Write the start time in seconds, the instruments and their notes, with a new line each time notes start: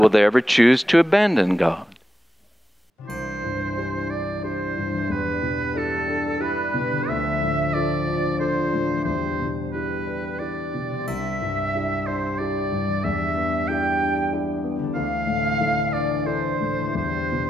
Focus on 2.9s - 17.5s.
2.98 harp C3 D4
3.04 harp E4 G4
3.08 grand piano C2, french horn section E3 D4, oboe C5, flute section C5, triangle
3.44 grand piano G2
3.77 grand piano D4 E4 G4
4.10 grand piano D4, flute section D5, oboe D5
4.42 grand piano D4 E4 G4, flute section C5, oboe C5
4.77 grand piano G2
4.93 harp E3
4.97 harp D4
5.02 harp E4
5.07 grand piano E2, french horn section G3, harp G4
5.11 flute section B4, oboe B4
5.42 grand piano B2
5.75 grand piano D4 E4 G4, flute section A4, oboe A4
6.07 grand piano D4
6.39 grand piano D4 E4 G4, flute section B4, oboe B4
6.74 grand piano B2
6.91 harp D3
6.96 harp D4
7.00 harp F4
7.05 french horn section F3 D4, harp A4, flute section E5, oboe E5
7.09 grand piano D2
7.42 grand piano A2
7.74 grand piano D4 F4 A4, flute section D5, oboe D5
8.07 grand piano D4
8.38 grand piano D4 F4 A4, flute section C5, oboe C5
8.73 grand piano A2
8.88 harp E3
8.92 harp D4
8.97 harp E4
9.01 french horn section G3, harp G4, oboe C5, flute section C5
9.06 grand piano E2
9.40 grand piano B2
9.71 grand piano D4 E4 G4, flute section B4, oboe B4
10.07 grand piano D4
10.37 grand piano D4 E4 G4, flute section D5, oboe D5
10.74 grand piano B2
10.89 harp C3
10.94 harp D4
10.99 harp C4
11.03 french horn section D4, harp G4
11.07 grand piano C2, flute section E5, oboe E5, triangle
11.41 grand piano G2
11.74 grand piano D4 E4 G4
12.07 grand piano D4, oboe C5, flute section C5
12.38 grand piano D4 E4 G4, oboe D5, flute section D5
12.72 grand piano G2
12.88 harp E3
12.92 harp D4
13.01 grand piano E2, french horn section G3, harp G4, oboe E5, flute section E5
13.37 grand piano B3
13.68 grand piano D4 E4 G4, oboe G5, flute section G5
14.01 grand piano D4
14.33 grand piano D4 E4 G4
14.64 grand piano B3
14.79 harp D3
14.84 harp D4
14.93 grand piano D2, french horn section E3 D4, harp A4, flute section F5, oboe F5
15.27 grand piano A2
15.60 grand piano E3 D4 A4
15.93 grand piano D4, oboe D5, flute section D5
16.26 grand piano D4 E4 A4, flute section C5, oboe C5
16.60 grand piano A2
16.78 harp E3
16.82 harp D4
16.87 harp E4
16.91 grand piano E2, harp G4, flute section C5
16.95 french horn section G3, oboe C5
17.32 grand piano B2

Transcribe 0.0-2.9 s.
Will they ever choose to abandon God?